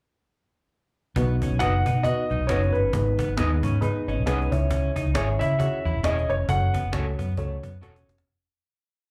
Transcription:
1.16 fingered electric bass B1, upright piano B2 B3 D#4 F#4 B4, clean electric guitar B3, cajon bass
1.42 clean electric guitar C#4, cajon bass
1.51 fingered electric bass B1, cajon slap
1.59 fingered electric bass F#1, upright piano B3 D#4 F#4 B4, clean electric guitar D#4 F#4 B4 D#5, grand piano F#5, cajon slap
1.86 fingered electric bass B2, clean electric guitar D#4, cajon bass
2.03 upright piano B3 D#4 F#4 B4, clean electric guitar F#4, grand piano D#5, cajon bass, cajon slap
2.30 fingered electric bass B1, clean electric guitar D#4, cajon slap
2.39 fingered electric bass B1
2.47 fingered electric bass F#1, upright piano B3 D#4 F#4 B4, clean electric guitar C#4 D#4 F#4 B4 D#5, grand piano C#5, cajon slap
2.62 cajon slap
2.73 fingered electric bass G1, grand piano B4, cajon slap
2.92 fingered electric bass G#1, upright piano G#2 B3 D#4 G#4 B4, cajon bass
3.19 clean electric guitar B3, cajon bass
3.29 fingered electric bass G#1, cajon slap
3.37 fingered electric bass D#2, upright piano B3 D#4 G#4 B4, clean electric guitar B3 D#4 G#4 B4 D#5, cajon slap
3.63 fingered electric bass G#2, clean electric guitar C#4, upright piano C#6, cajon bass
3.81 upright piano B3 D#4 G#4 B4 B5, clean electric guitar D#4, cajon bass, cajon slap
4.08 fingered electric bass G#1, clean electric guitar C#4, upright piano D#5, cajon slap
4.17 fingered electric bass B1
4.26 fingered electric bass C2, upright piano B3 D#4 G#4 B4 F#5, clean electric guitar C#4 D#4 G#4 B4 D#5, cajon slap
4.41 cajon slap
4.51 fingered electric bass C#2, upright piano C#3 C#4 E4 G#4 C#5 E5, cajon bass
4.71 clean electric guitar C#4, cajon bass
4.96 clean electric guitar D#4, cajon bass
5.06 fingered electric bass C#2, cajon slap
5.14 fingered electric bass G#1, clean electric guitar C#4 E4 G#4 C#5, upright piano C#4 E4 G#4 C#5, cajon slap
5.39 fingered electric bass C#3, clean electric guitar E4, grand piano E5, cajon bass
5.59 upright piano C#4 E4 G#4 C#5, clean electric guitar F#4, cajon bass, cajon slap
5.85 fingered electric bass E2, clean electric guitar E4, cajon slap
5.95 fingered electric bass E1
6.03 fingered electric bass E1, clean electric guitar C#4 E4 G#4 C#5, upright piano C#4 E4 G#4 C#5, grand piano D#5, cajon slap
6.18 cajon slap
6.29 fingered electric bass F1, grand piano C#5, cajon slap
6.49 fingered electric bass F#1, upright piano C#4 F#4 A4 C#5, grand piano F#5, cajon bass
6.74 clean electric guitar B3, cajon bass
6.84 fingered electric bass F#1
6.92 fingered electric bass C#2, clean electric guitar A3 C#4 F#4 A4 C#5, upright piano C#4 F#4 A4 C#5, cajon slap
7.19 fingered electric bass F#2, clean electric guitar B3, cajon bass
7.30 cajon slap
7.37 fingered electric bass C#2, clean electric guitar A3, upright piano C#4 F#4 A4 C#5, cajon bass, cajon slap
7.63 fingered electric bass F#2, clean electric guitar B3, cajon bass
7.81 fingered electric bass E1, clean electric guitar C#4 F#4 A4 C#5, upright piano C#4 F#4 A4 C#5, cajon slap
7.96 cajon slap
8.07 fingered electric bass F1, cajon slap
8.18 cajon slap

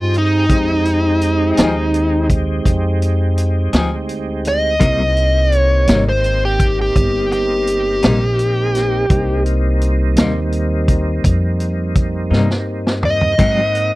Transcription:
Already playing: upright bass G2, tonewheel organ C4 D#4 G4 G#4, lead electric guitar F4
0.14 lead electric guitar D#4, closed hi-hat
0.49 upright bass F2, tonewheel organ G#3 C4 D#4 G4, kick, closed hi-hat
0.85 closed hi-hat
1.21 closed hi-hat
1.57 upright bass D#2, clean electric guitar F3 C4 D#4 G#4, snare, closed hi-hat
1.94 closed hi-hat
2.30 kick, closed hi-hat
2.65 upright bass F2, kick, closed hi-hat
3.02 closed hi-hat
3.38 closed hi-hat
3.73 upright bass D2, clean electric guitar F3 C4 D#4 G#4, snare, closed hi-hat
4.09 closed hi-hat
4.45 lead electric guitar D#5, closed hi-hat
4.79 upright bass C2, clean electric guitar C3 G3 A#3 D#4, tonewheel organ A#3 C4 D#4 G4, kick, closed hi-hat
5.17 closed hi-hat
5.52 lead electric guitar C#5, closed hi-hat
5.87 upright bass G#1, clean electric guitar C3 G3 A#3 D#4, snare, closed hi-hat
6.09 lead electric guitar C5
6.24 closed hi-hat
6.45 lead electric guitar G4
6.60 kick, closed hi-hat
6.81 lead electric guitar G4
6.96 upright bass G1, kick, closed hi-hat
7.32 lead electric guitar G4, closed hi-hat
7.67 closed hi-hat
8.03 upright bass A#1, clean electric guitar C3 G3 A#3 D#4, snare, closed hi-hat
8.39 closed hi-hat
8.75 snare, closed hi-hat
9.10 upright bass C2, tonewheel organ G3 A#3 C4 D#4, kick, closed hi-hat
9.46 closed hi-hat
9.81 closed hi-hat
10.16 upright bass D#2, clean electric guitar C3 G3 A#3 D#4, snare, closed hi-hat
10.52 closed hi-hat
10.88 kick, closed hi-hat
11.24 upright bass F2, kick, closed hi-hat
11.60 closed hi-hat
11.95 kick, closed hi-hat
12.30 upright bass G2, clean electric guitar C3 G3 A#3 D#4, snare
12.50 snare
12.87 snare
13.03 lead electric guitar D#5, floor tom
13.21 floor tom
13.38 clean electric guitar G#2 F#3 C4 D#4, upright bass G#2, tonewheel organ A#3 C4 D#4 F#5, kick, closed hi-hat, crash
13.75 closed hi-hat

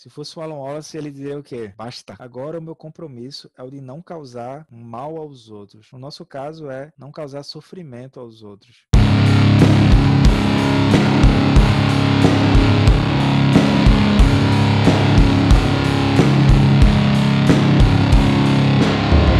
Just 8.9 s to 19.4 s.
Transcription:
8.94 distorted electric guitar C#2 G#2 C#3, kick, open hi-hat
9.26 open hi-hat
9.59 snare, open hi-hat
9.92 distorted electric guitar C#2 G#2 C#3, kick, open hi-hat
10.24 distorted electric guitar C#2 G#2 C#3, kick, open hi-hat
10.58 open hi-hat
10.90 distorted electric guitar C#2 G#2 C#3, snare, open hi-hat
11.23 kick, open hi-hat
11.56 distorted electric guitar C#2 G#2 C#3, kick, open hi-hat
11.89 open hi-hat
12.22 snare, open hi-hat
12.55 distorted electric guitar C#2 G#2 C#3, kick, open hi-hat
12.87 distorted electric guitar C#2 G#2, kick, open hi-hat
12.91 distorted electric guitar C#3
13.20 open hi-hat
13.53 distorted electric guitar C#2 G#2 C#3, snare, open hi-hat
13.86 kick, open hi-hat
14.19 distorted electric guitar C#2 G#2 C#3, kick, open hi-hat
14.52 open hi-hat
14.85 snare, open hi-hat
15.18 distorted electric guitar C#2 G#2 C#3, kick, open hi-hat
15.51 distorted electric guitar C#2 G#2 C#3, kick, open hi-hat
15.84 open hi-hat
16.16 distorted electric guitar C#2 G#2 C#3, snare, open hi-hat
16.49 kick, open hi-hat
16.82 distorted electric guitar C#2 G#2 C#3, kick, open hi-hat
17.15 open hi-hat
17.47 snare, open hi-hat
17.80 distorted electric guitar C#2 G#2 C#3, kick, open hi-hat
18.12 distorted electric guitar C#2 G#2 C#3, kick, open hi-hat
18.46 open hi-hat
18.79 distorted electric guitar C#2 G#2 C#3, snare
19.12 mid tom
19.27 floor tom

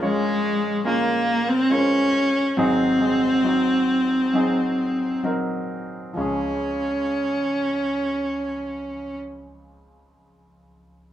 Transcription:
Already playing: grand piano A#1 A#2 F4 A#4
0.00 grand piano G#3 C#4 F4 C#5, cello G#3
0.85 grand piano G#3 C#4 F4 A#4, cello A#3
1.49 cello C4
1.70 grand piano G#3 C#4 F4 A#4, cello C#4
1.78 grand piano C5
2.57 grand piano G#1 G#2 F#3 C4 D#4 G#4, cello C4
3.00 grand piano F#3 C4 D#4 G#4
3.44 grand piano F#3 C4 D#4 F#4
4.34 grand piano F#3 C4 D#4 G#4
5.23 grand piano F#3 C4 D#4 A#4
6.13 grand piano C#2 F3 G#3
6.18 grand piano C#4 G#4, cello C#4

